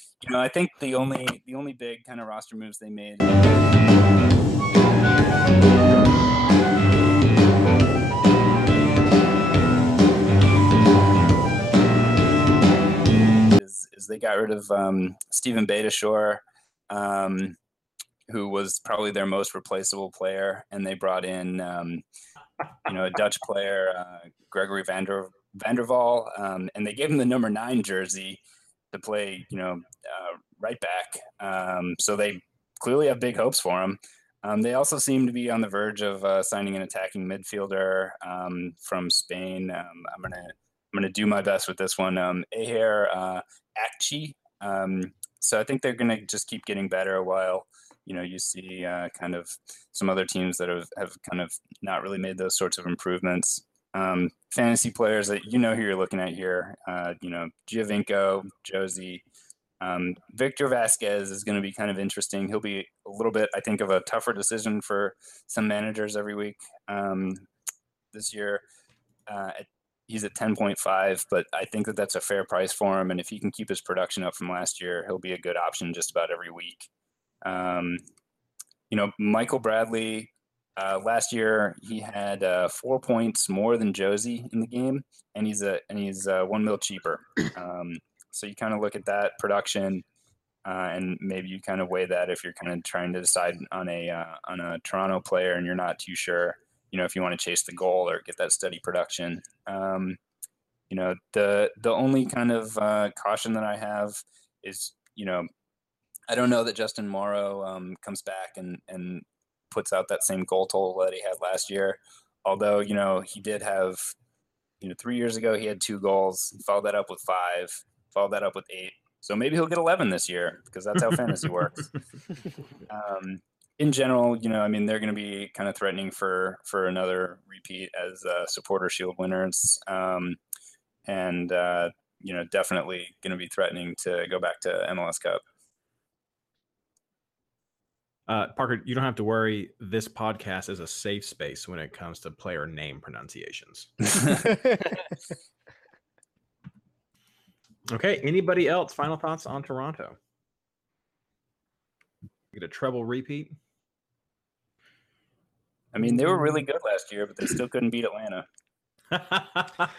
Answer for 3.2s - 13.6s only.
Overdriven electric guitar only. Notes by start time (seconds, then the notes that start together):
3.29 G2
3.43 D3
3.72 A2
3.88 G2
4.17 E2
4.31 E2
4.74 A#2
5.04 D3
5.47 F#3
5.61 B2
6.05 E2
6.49 E2
6.78 G2
6.93 D3
7.22 A2
7.37 G2
7.67 E2
7.81 E2
8.24 A#2
8.68 D3
9.11 E3
9.55 E2
9.98 E2
10.28 G2
10.42 D3
10.71 A2
10.86 G2
11.15 E2
11.29 E2
11.73 A#2
12.17 D3
12.62 E3
13.05 A2
13.49 A2